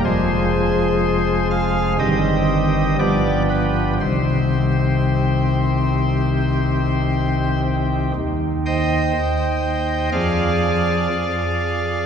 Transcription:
<<
  \new Staff \with { instrumentName = "Pipe organ" } { \time 4/4 \key c \minor \tempo 4 = 61 c''4. f''8 ees''4 d''8 b'8 | c''2.~ c''8 r8 | r8 <c'' ees'' g''>4. <aes' d'' f''>2 | }
  \new Staff \with { instrumentName = "Pipe organ" } { \clef bass \time 4/4 \key c \minor <f,, f, f aes aes'>2 <g,, g, ees c' g'>4 <g,, g, f b g'>4 | <c, c ees c' g'>1 | <ees, ees>4 ees,4 <f, f>4 f,4 | }
>>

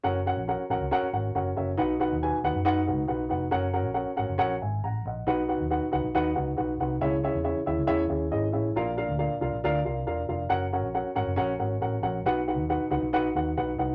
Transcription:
<<
  \new Staff \with { instrumentName = "Upright piano" } { \time 4/4 \key fis \mixolydian \tempo 4 = 138 << { r1 | r1 | r2 r8 <e'' gis''>8 <fis'' ais''>8 <dis'' fis''>8~ | <dis'' fis''>8 r2. r8 |
r1 | r1 | r1 | r1 | } \\ { <cis' fis' ais' fis''>8 <cis' fis' ais' fis''>8 <cis' fis' ais' fis''>8 <cis' fis' ais' fis''>8 <cis' fis' ais' fis''>8 <cis' fis' ais' fis''>8 <cis' fis' ais' fis''>8 <cis' fis' ais' e''>8 | <dis' fis' b' fis''>8 <dis' fis' b' fis''>8 <dis' fis' b' gis''>8 <dis' fis' b' fis''>8 <dis' fis' b' fis''>8 <dis' fis' b' fis''>8 <dis' fis' b' fis''>8 <dis' fis' b' fis''>8 | <cis' fis' ais' fis''>8 <cis' fis' ais' fis''>8 <cis' fis' ais' fis''>8 <cis' fis' ais' fis''>8 <cis' fis' ais' fis''>8 r4. | <dis' fis' b' fis''>8 <dis' fis' b' fis''>8 <dis' fis' b' fis''>8 <dis' fis' b' fis''>8 <dis' fis' b' fis''>8 <dis' fis' b' fis''>8 <dis' fis' b' fis''>8 <dis' fis' b' fis''>8 |
<cis' e' gis' e''>8 <cis' e' gis' e''>8 <cis' e' gis' e''>8 <cis' e' gis' e''>8 <cis' e' gis' e''>8 <cis' e' gis' e''>8 <cis' e' gis' dis''>8 <cis' e' gis' e''>8 | <d' eis' ais' eis''>8 <d' eis' ais' eis''>8 <d' eis' ais' eis''>8 <d' eis' ais' eis''>8 <d' eis' ais' eis''>8 <d' eis' ais' eis''>8 <d' eis' ais' eis''>8 <d' eis' ais' eis''>8 | <cis' fis' ais' fis''>8 <cis' fis' ais' fis''>8 <cis' fis' ais' fis''>8 <cis' fis' ais' fis''>8 <cis' fis' ais' fis''>8 <cis' fis' ais' fis''>8 <cis' fis' ais' fis''>8 <cis' fis' ais' fis''>8 | <dis' fis' b' fis''>8 <dis' fis' b' fis''>8 <dis' fis' b' fis''>8 <dis' fis' b' fis''>8 <dis' fis' b' fis''>8 <dis' fis' b' fis''>8 <dis' fis' b' fis''>8 <dis' fis' b' fis''>8 | } >> }
  \new Staff \with { instrumentName = "Upright piano" } { \clef bass \time 4/4 \key fis \mixolydian r1 | b,4. r2 r8 | r1 | b,4. r2 r8 |
cis4. r2 r8 | ais,4. r2 r8 | r1 | b,4. r2 r8 | }
  \new Staff \with { instrumentName = "Fingered electric bass" } { \clef bass \time 4/4 \key fis \mixolydian fis,,8. ais,,8 r16 ais,,16 cis,16 r8 gis,,8 fis,,8 fis,,8 | b,,8. dis,8 r16 dis,16 fis,8. cis,8 b,,8 eis,,8 | fis,,8. ais,,8 r16 gis,,16 fis,,16 ais,,8 gis,,8 a,,8 ais,,8 | b,,8. dis,8 r16 cis,16 b,,16 dis,8 cis,8 b,,8 bis,,8 |
cis,8. e,8 r16 dis,16 cis,16 e,8 dis,8 gis,,8 a,,8 | ais,,8. d,8 r16 bis,,16 ais,,16 d,8 bis,,8 e,,8 eis,,8 | fis,,8. ais,,8 r16 gis,,16 fis,,16 ais,,8 gis,,8 a,,8 ais,,8 | b,,8. dis,8 r16 cis,16 b,,8. dis,8 b,,8 bis,,8 | }
>>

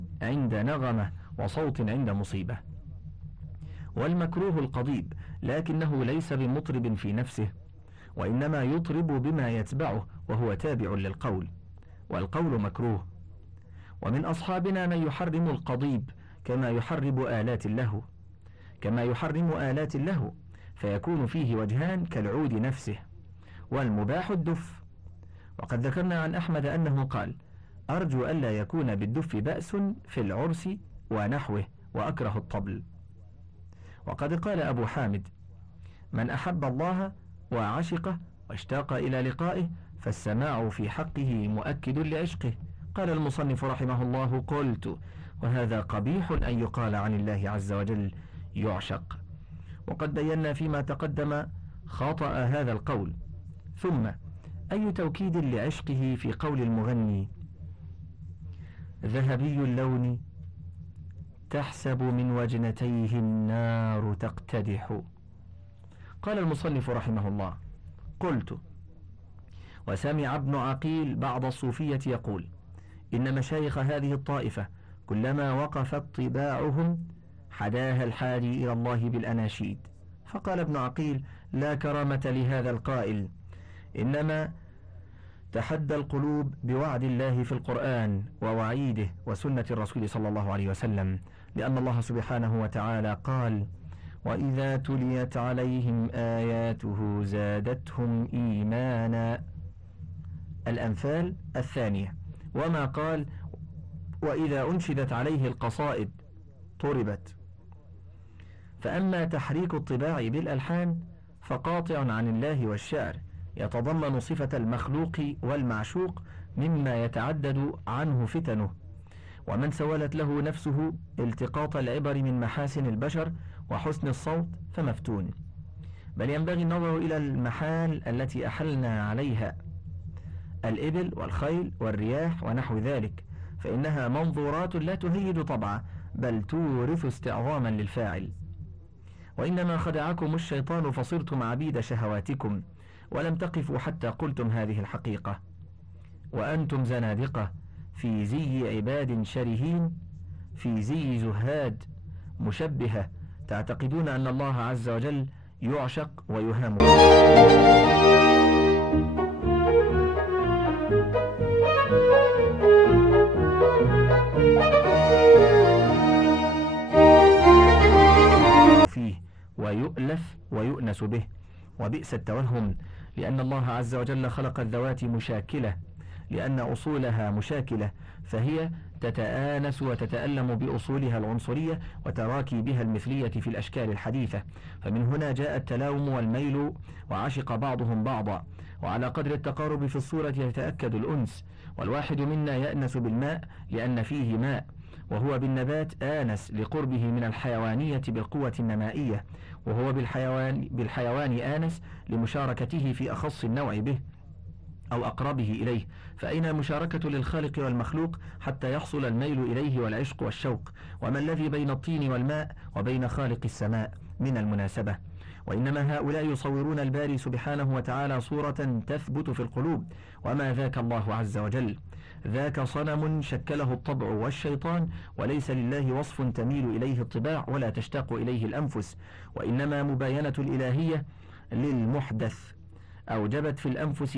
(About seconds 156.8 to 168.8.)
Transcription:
<<
  \new Staff \with { instrumentName = "Violin section" } { \time 2/4 \key ees \major \tempo 4 = 120 bes''16 aes''16 g''8 f''16 g''16 f''8 | ees''4. r8 | \key ees \minor r8 bes''8 r8 bes''8 | r8 bes''8 r8 bes''8 |
r8 ces'''8 r8 bes''8 | r8 ces'''8 r8 ces'''8 | r8 bes''8 r8 bes''8 | r8 ces'''8 r8 bes''8 |
bes''4 bes''4 | bes''4. r8 | \key ees \major bes''4 bes''4 | c'''4 bes''4 | }
  \new Staff \with { instrumentName = "Violin section" } { \time 2/4 \key ees \major << { g'2 | g'4. r8 | \key ees \minor r8 ges''8 r8 aes''8 | r8 ges''8 r8 ges''8 |
r8 ees''8 r8 ees''8 | r8 aes''8 r8 aes''8 | r8 f''8 r8 ees''8 | r8 aes''8 r8 aes''8 |
ges''4 f''4 | ges''4. r8 | \key ees \major g''2 | g''4 bes''4 | } \\ { bes4 d'4 | ees'4. r8 | r8 ges''8 r8 f''8 | r8 ees''8 r8 ees''8 |
r8 ees''8 r8 des''8 | r8 ees''8 r8 ees''8 | r8 d''8 r8 ees''8 | r8 ees''8 r8 f''8 |
ees''4 d''4 | ees''4. r8 | r2 | r2 | } >> }
  \new Staff \with { instrumentName = "Viola section" } { \time 2/4 \key ees \major bes'2 | g'4. r8 | \key ees \minor ees'8 ges'8 f'8 bes'16 aes'16 | ges'8 aes'16 ges'16 f'8 ees'8 |
aes'8 ces''8 bes'8 ees''16 des''16 | ces''8 des''16 ces''16 bes'8 aes'8 | f'8 aes'8 ges'8 ces''16 bes'16 | aes'8 ces''8 bes'8 ees''16 d''16 |
ges'8 bes'8 aes'8 f'8 | ees'4. r8 | \key ees \major g'4 f'4 | ees'4 d'4 | }
  \new Staff \with { instrumentName = "Cello section" } { \clef bass \time 2/4 \key ees \major ees4 bes,4 | ees,4. r8 | \key ees \minor ees,4 d,4 | ees,4 bes,4 |
aes,4 g,4 | aes,4 ees,4 | bes,4 ees4 | ces4 d4 |
ees4 bes,4 | ees,4. r8 | \key ees \major ees'8 g'8 f'8 bes'16 aes'16 | g'8 aes'16 g'16 f'8 ees'8 | }
  \new Staff \with { instrumentName = "Double bass section" } { \clef bass \time 2/4 \key ees \major ees,4 bes,,4 | ees,4. r8 | \key ees \minor ees,4 d,4 | ees,4 bes,,4 |
aes,,4 g,,4 | aes,,4 ees,4 | bes,,4 ees,4 | ces,4 d,4 |
ees,4 bes,,4 | ees,4. r8 | \key ees \major ees,4 d,4 | ees,4 g,,4 | }
>>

